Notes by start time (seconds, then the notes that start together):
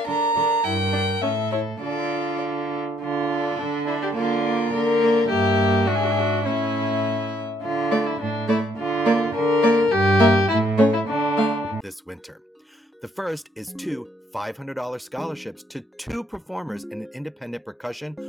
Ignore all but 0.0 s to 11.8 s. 0.07 D3 D4 A#4 A#5
0.36 D3 D4 A#4
0.64 G2 E4 A#4 G5
0.93 D4
1.22 A2 C#4 A4 E5
1.52 E4 C#5
1.81 D3 F4 A4 D5
3.01 D3 F4
3.30 D4 A4
3.58 D3 D4
3.87 D4 E4 A4
4.02 G4
4.15 D3 A#3 F4 D5
4.44 A#3 D5
4.73 D3 A#4
5.00 A#3 D5
5.29 G2 A#3 G4 E5
5.86 G#2 D4 F#4 E5
5.95 G#4
6.03 F#4
6.11 G#4
6.19 F#4
6.45 A2 C#4 E4 E5
7.62 D3 F4
7.91 A3 D5
8.07 E4
8.20 A2 D4
8.48 A3 E4 D5
8.77 D3 F4
9.05 A#3 D5
9.34 D3 A#4
9.63 A#3 D5
9.91 G2 G4
10.19 A#3 E5
10.48 A2 E4
10.78 A3 C#4 C#5
10.93 E4
11.08 D3 D4
11.37 A3 F5
11.68 A2